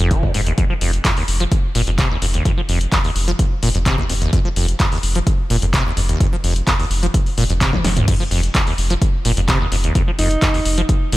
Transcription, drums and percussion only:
0.11 kick, closed hi-hat
0.23 kick
0.34 open hi-hat
0.47 closed hi-hat
0.58 kick, closed hi-hat
0.81 open hi-hat
0.93 closed hi-hat
1.05 kick, clap, closed hi-hat
1.17 open hi-hat
1.28 open hi-hat
1.40 closed hi-hat
1.52 kick, closed hi-hat
1.75 open hi-hat
1.87 closed hi-hat
1.98 kick, clap, closed hi-hat
2.22 open hi-hat
2.34 closed hi-hat
2.45 kick, closed hi-hat
2.69 open hi-hat
2.81 closed hi-hat
2.92 kick, clap, closed hi-hat
3.04 open hi-hat
3.16 open hi-hat
3.28 closed hi-hat
3.39 kick, closed hi-hat
3.63 open hi-hat
3.75 closed hi-hat
3.86 kick, clap, closed hi-hat
3.98 kick
4.09 open hi-hat
4.22 closed hi-hat
4.33 kick, closed hi-hat
4.56 open hi-hat
4.68 closed hi-hat
4.80 kick, clap, closed hi-hat
4.92 open hi-hat
5.03 open hi-hat
5.15 closed hi-hat
5.27 kick, closed hi-hat
5.50 open hi-hat
5.62 closed hi-hat
5.74 kick, clap, closed hi-hat
5.97 open hi-hat
6.09 closed hi-hat
6.20 kick, closed hi-hat
6.44 open hi-hat
6.56 closed hi-hat
6.67 kick, clap, closed hi-hat
6.79 open hi-hat
6.91 open hi-hat
7.03 closed hi-hat
7.14 kick, closed hi-hat
7.26 open hi-hat
7.38 open hi-hat
7.50 closed hi-hat
7.61 kick, clap, closed hi-hat
7.73 kick, high tom
7.84 snare, open hi-hat
7.97 closed hi-hat, mid tom
8.08 kick, closed hi-hat, crash
8.31 open hi-hat
8.43 closed hi-hat
8.55 kick, clap, closed hi-hat
8.67 open hi-hat
8.78 open hi-hat
8.90 closed hi-hat
9.02 kick, closed hi-hat
9.25 open hi-hat
9.37 closed hi-hat
9.48 kick, clap, closed hi-hat
9.72 open hi-hat
9.84 closed hi-hat
9.95 kick, closed hi-hat
10.19 open hi-hat
10.31 closed hi-hat
10.42 kick, clap, closed hi-hat
10.54 open hi-hat
10.65 open hi-hat
10.78 closed hi-hat
10.89 kick, closed hi-hat
11.12 open hi-hat

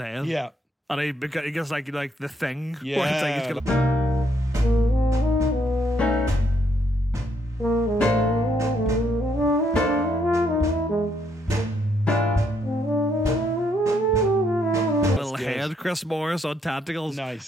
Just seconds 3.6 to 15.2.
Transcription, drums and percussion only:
3.66 brush sweep, snare
4.54 snare, hi-hat pedal
5.11 snare
5.41 brush sweep, snare
6.27 snare, hi-hat pedal
7.14 brush sweep, snare
8.01 snare, hi-hat pedal
8.59 snare
8.88 brush sweep, snare
9.75 snare, hi-hat pedal
10.33 snare
10.63 brush sweep, snare
11.50 snare, hi-hat pedal
12.08 snare
12.37 brush sweep, snare
13.25 snare, hi-hat pedal
13.86 snare
14.15 brush sweep, snare
14.74 snare
15.03 snare, hi-hat pedal

